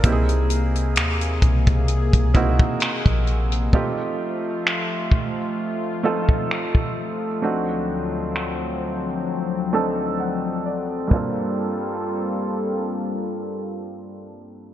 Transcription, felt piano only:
0.00 1.67 A#3 medium
0.00 0.27 A#4 medium
0.04 1.67 C4 medium
0.04 1.68 D#4 medium
0.04 1.68 E4 medium
0.04 0.12 G4 medium
0.12 1.71 G#4 medium
2.34 3.57 A#3 medium
2.34 3.57 C4 medium
2.34 3.57 D#4 medium
2.34 3.57 E4 medium
2.34 3.58 F#4 medium
3.73 5.36 A3 medium
3.73 5.37 C4 medium
3.73 5.37 D#4 medium
3.73 5.37 F4 medium
3.73 5.37 G4 medium
6.03 7.26 A3 medium
6.03 7.26 C4 medium
6.03 7.27 D#4 medium
6.03 7.27 F4 medium
6.03 7.27 A4 medium
7.42 9.06 A3 medium
7.42 9.06 C4 medium
7.42 9.06 D4 medium
7.42 9.06 D#4 medium
7.42 9.06 F#4 medium
9.73 10.95 A3 medium
9.73 10.96 C4 medium
9.73 10.96 D4 medium
9.73 10.96 D#4 medium
9.73 10.96 A4 medium
9.73 10.16 A5 medium
10.20 10.62 F#5 medium
10.66 11.08 D5 medium
11.08 14.74 G2 medium
11.08 14.74 A#3 medium
11.08 14.74 C4 medium
11.12 14.74 D4 medium
11.12 14.74 F4 medium
11.12 14.74 A4 medium

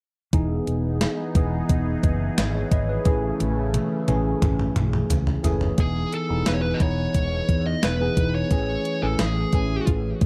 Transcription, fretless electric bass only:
0.33 0.58 E1 medium
0.67 1.04 E1 medium
1.35 1.60 E1 medium
1.70 1.94 E1 medium
2.03 2.28 F#1 medium
2.38 2.62 G#1 medium
2.72 2.96 G#1 medium
3.05 3.30 A1 loud
3.41 3.77 A1 medium
4.08 4.33 A1 medium
4.42 4.67 A1 medium
4.77 5.01 B1 medium
5.11 5.35 C#2 medium
5.45 5.70 F#1 medium
5.78 6.03 E1 medium
6.30 6.42 E1 medium
6.48 6.72 E1 medium
6.80 7.05 E1 medium
7.15 7.39 E1 medium
7.49 7.73 E2 medium
7.83 8.08 E1 medium
8.17 8.42 E1 medium
8.51 8.76 A1 loud
9.02 9.15 A1 medium
9.19 9.44 A1 medium
9.53 9.78 A1 medium
9.87 10.12 A1 loud
10.22 10.26 A2 medium

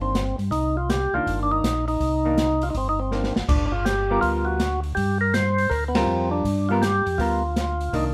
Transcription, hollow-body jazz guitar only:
0.00 0.12 D#3 medium
0.00 0.12 A#3 medium
0.00 0.12 D4 medium
1.14 1.61 D#3 medium
1.14 1.61 A#3 medium
1.14 1.62 D4 medium
2.25 2.36 D#3 medium
2.25 2.37 A#3 medium
2.25 2.37 D4 medium
3.12 3.33 D#3 soft
3.12 3.34 A#3 soft
3.12 3.34 D4 soft
4.11 4.58 G3 medium
4.11 4.58 B3 medium
4.11 4.58 F4 medium
4.11 4.58 A#4 medium
5.95 6.43 G3 medium
5.95 6.43 F4 medium
5.95 6.43 A#4 medium
6.70 6.81 G3 medium
6.70 6.82 B3 medium
6.70 6.82 F4 medium
6.70 6.82 A#4 medium
7.19 7.41 G3 soft
7.19 7.41 B3 medium
7.19 7.41 F4 medium
7.19 7.42 A#4 medium
7.93 8.13 D#3 medium
7.93 8.13 A#3 medium
7.93 8.13 D4 medium

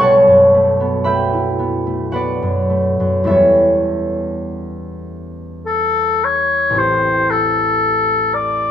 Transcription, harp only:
0.00 3.34 B1 soft
0.00 0.53 A3 soft
0.00 0.79 B3 soft
0.00 1.32 E4 soft
0.00 2.39 A4 soft
0.00 1.04 B4 soft
0.00 3.27 C#5 medium
0.00 1.04 E5 soft
0.00 2.11 F#5 medium
0.00 3.34 A5 medium
0.00 1.03 B5 medium
0.00 1.81 C#6 medium
0.00 2.37 E6 medium
0.27 2.41 F#2 soft
0.54 1.05 A3 soft
0.80 1.58 B3 soft
1.04 1.85 A3 soft
1.04 2.12 B4 soft
1.04 3.26 E5 soft
1.04 4.97 G5 soft
1.04 4.94 B5 medium
1.33 3.25 E4 soft
1.59 2.13 B3 soft
1.87 2.69 A3 soft
2.12 3.24 B3 soft
2.12 3.33 F#4 soft
2.12 6.03 B4 soft
2.12 3.33 D5 soft
2.12 3.33 F#5 medium
2.42 2.99 F#2 soft
2.70 3.34 A3 soft
3.00 3.34 F#2 soft
3.24 6.80 E2 soft
3.24 7.15 G3 soft
3.24 6.81 B3 soft
3.24 6.82 C#4 soft
3.24 6.74 E4 soft
3.24 7.18 A4 soft
3.24 7.17 E5 medium
3.31 6.82 C#5 soft
6.70 8.71 A1 soft
6.70 8.71 A3 soft
6.70 8.71 C4 soft
6.75 8.71 E4 soft
6.75 8.71 G4 soft

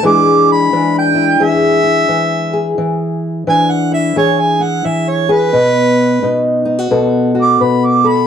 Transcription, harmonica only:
0.06 0.50 D6 loud
0.52 0.96 B5 loud
0.99 1.46 G5 medium
1.44 2.77 E5 loud
3.49 3.72 G#5 loud
3.71 3.93 F#5 medium
3.94 4.16 E5 medium
4.17 4.42 C#5 loud
4.40 4.64 G#5 loud
4.62 4.87 F#5 medium
4.85 5.11 E5 medium
5.09 5.33 C#5 medium
5.32 6.65 B4 loud
7.41 7.64 D6 medium
7.62 7.87 B5 medium
7.85 8.09 D6 medium
8.07 8.26 B5 medium

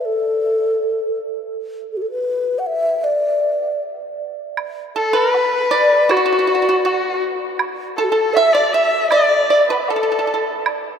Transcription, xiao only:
0.05 1.18 A4 medium
1.92 1.98 A4 medium
1.97 2.03 F#4 medium
2.02 2.10 A4 medium
2.11 2.60 B4 medium
2.59 2.68 F#5 medium
2.67 3.05 E5 medium
3.04 3.81 D5 medium
4.96 5.17 A4 medium
5.16 5.73 B4 medium
5.72 6.12 D5 medium
6.11 7.23 F#4 medium
7.98 8.06 A4 medium
8.04 8.12 F#4 medium
8.10 8.35 A4 medium
8.34 8.56 E5 medium
8.54 8.71 D5 medium
8.72 9.12 E5 medium
9.11 9.49 D5 medium
9.49 9.71 D5 medium
9.70 9.78 F#5 soft
9.70 9.73 A5 soft
9.78 9.85 D5 soft
9.78 9.81 E5 soft
9.86 9.90 B4 soft
9.90 10.43 A4 medium

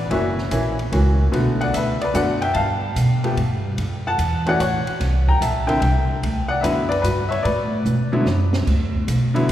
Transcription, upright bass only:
0.11 0.50 F#1 medium
0.52 0.91 A#1 medium
0.92 1.32 C#2 medium
1.33 1.72 B1 medium
1.74 2.13 D2 medium
2.14 2.54 F#2 medium
2.55 2.95 G2 medium
2.96 3.35 B2 medium
3.37 3.76 G2 medium
3.78 4.17 F#2 medium
4.18 4.58 E2 medium
4.59 4.85 A1 medium
4.86 muted upright bass stroke soft
5.00 5.40 C2 medium
5.41 5.80 A#1 medium
5.81 6.21 C2 medium
6.23 6.62 D2 medium
6.63 7.03 F#2 medium
7.03 7.43 G2 medium
7.45 7.84 A2 medium
7.85 8.10 B2 medium
8.12 muted upright bass stroke soft
8.26 8.65 F#2 medium
8.67 9.06 D2 medium
9.08 9.47 B1 medium

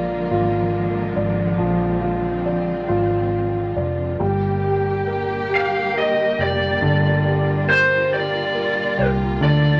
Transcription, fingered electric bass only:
0.00 0.26 A#1 loud
0.31 1.13 G#1 medium
1.17 1.57 G#1 medium
1.59 2.85 A#1 loud
2.89 3.73 G#1 medium
3.77 4.18 F1 medium
4.20 6.34 G1 loud
6.39 6.79 F1 medium
6.82 8.94 G1 loud
8.99 9.39 C2 medium
9.41 9.80 D2 loud

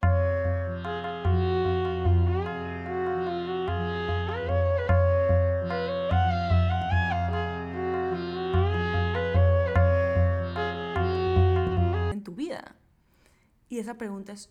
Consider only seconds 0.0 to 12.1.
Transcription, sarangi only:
0.05 0.61 C#5 medium
0.85 1.04 G#4 medium
1.06 1.27 G#4 medium
1.25 2.08 F#4 medium
2.06 2.29 F4 medium
2.28 2.68 G#4 medium
2.86 3.30 F#4 medium
3.29 3.49 F4 medium
3.48 3.70 F#4 medium
3.68 4.30 G#4 medium
4.28 4.49 B4 medium
4.47 4.79 C#5 medium
4.78 4.89 B4 medium
4.88 5.49 C#5 medium
5.70 5.89 B4 medium
5.88 6.12 C#5 medium
6.11 6.32 F#5 medium
6.30 6.52 F5 medium
6.51 6.71 E5 medium
6.70 6.92 F#5 medium
6.91 7.13 G#5 medium
7.12 7.31 F5 medium
7.31 7.51 G#4 medium
7.74 8.15 F#4 medium
8.13 8.37 F4 medium
8.35 8.56 F#4 medium
8.54 9.16 G#4 medium
9.15 9.37 B4 medium
9.35 9.68 C#5 medium
9.67 9.78 B4 medium
9.76 10.36 C#5 loud
10.57 10.75 G#4 medium
10.77 10.97 G#4 medium
10.96 11.72 F#4 medium
11.72 11.78 F#4 soft
11.77 11.95 F4 medium
11.94 12.12 G#4 medium

